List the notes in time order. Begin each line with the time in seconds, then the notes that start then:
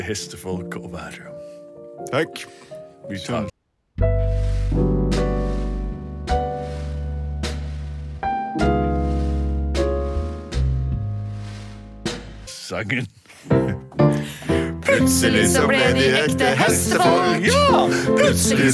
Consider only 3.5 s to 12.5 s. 3.96 G1, brush sweep
4.01 B4 E5
4.72 D3 G3 B3
4.77 F#3
5.11 brush sweep, snare, hi-hat pedal
5.17 F#4 B4 D5
5.92 D2
6.27 D2 D5 F#5, brush sweep, snare
6.31 B4
7.43 brush sweep, snare, hi-hat pedal
8.23 G5, muted upright bass stroke
8.55 D#3, brush sweep, snare
8.59 C#2 G#3 B3 G#4 B4 F5
8.66 F4
9.75 F4 C#5, brush sweep, snare, hi-hat pedal
9.79 G#4
10.15 D#2
10.52 C2, snare
10.90 G#1, brush sweep
12.05 brush sweep, snare, hi-hat pedal